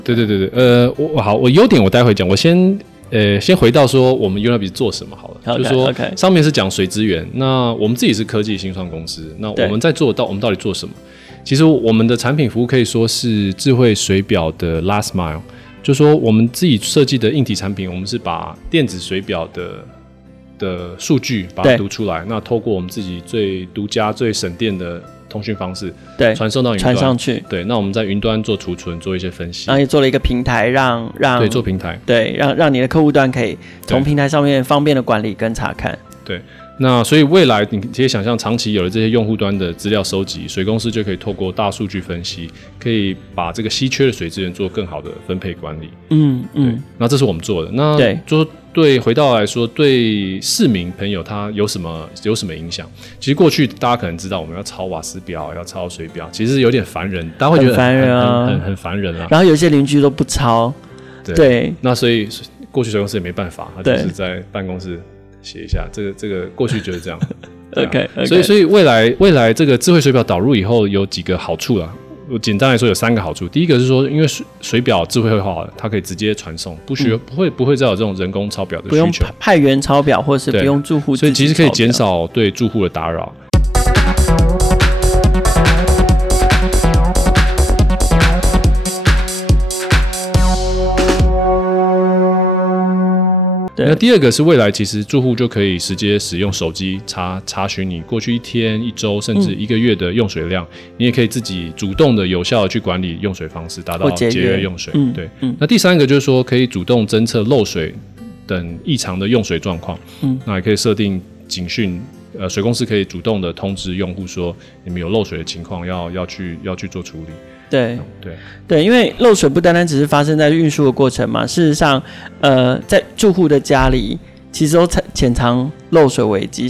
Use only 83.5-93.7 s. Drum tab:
CC |----------------|----------------|----------------|----------------|
HH |xxoxxxoxxxoxxxox|xxoxxxoxxxoxxxox|xxoxxxoxxxoxxxox|xxoxxxoxxxoxxxox|
CP |----xx------x---|----xx-----xx---|----xx------x---|----xx-----xx---|
SD |----------------|----------------|----------------|----------------|
BD |o---o---o---o---|o---o---o---o---|o---o---o---o---|o---o---o---o---|

CC |x---------------|----------------|
HH |----------------|----------------|
CP |----------------|----------------|
SD |------oo--------|----------------|
BD |o-------o-------|----------------|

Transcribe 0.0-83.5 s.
对对对对，呃，我好，我优点我待会讲，我先。呃，先回到说我们 Unabis 做什么好了，okay, 就是说上面是讲水资源，那我们自己是科技新创公司，那我们在做到我们到底做什么？其实我们的产品服务可以说是智慧水表的 last mile，就说我们自己设计的硬体产品，我们是把电子水表的的数据把它读出来，那透过我们自己最独家、最省电的。通讯方式对，传送到云端。传上去，对，那我们在云端做储存，做一些分析，然后也做了一个平台让，让让对做平台，对，让让你的客户端可以从平台上面方便的管理跟查看。对，那所以未来你可以想象，长期有了这些用户端的资料收集，水公司就可以透过大数据分析，可以把这个稀缺的水资源做更好的分配管理。嗯嗯，那这是我们做的。那对，就说。对，回到来说，对市民朋友他有什么有什么影响？其实过去大家可能知道，我们要抄瓦斯表，要抄水表，其实有点烦人，大家会觉得很烦人啊，很很烦人啊。然后有些邻居都不抄，对，对那所以过去水公司也没办法，他就是在办公室写一下，这个这个过去就是这样。OK，, okay. 所以所以未来未来这个智慧水表导入以后有几个好处啊。我简单来说有三个好处，第一个是说，因为水水表智慧化了，它可以直接传送，不需要、嗯、不会不会再有这种人工抄表的需求，不用派员抄表，或者是不用住户，所以其实可以减少对住户的打扰。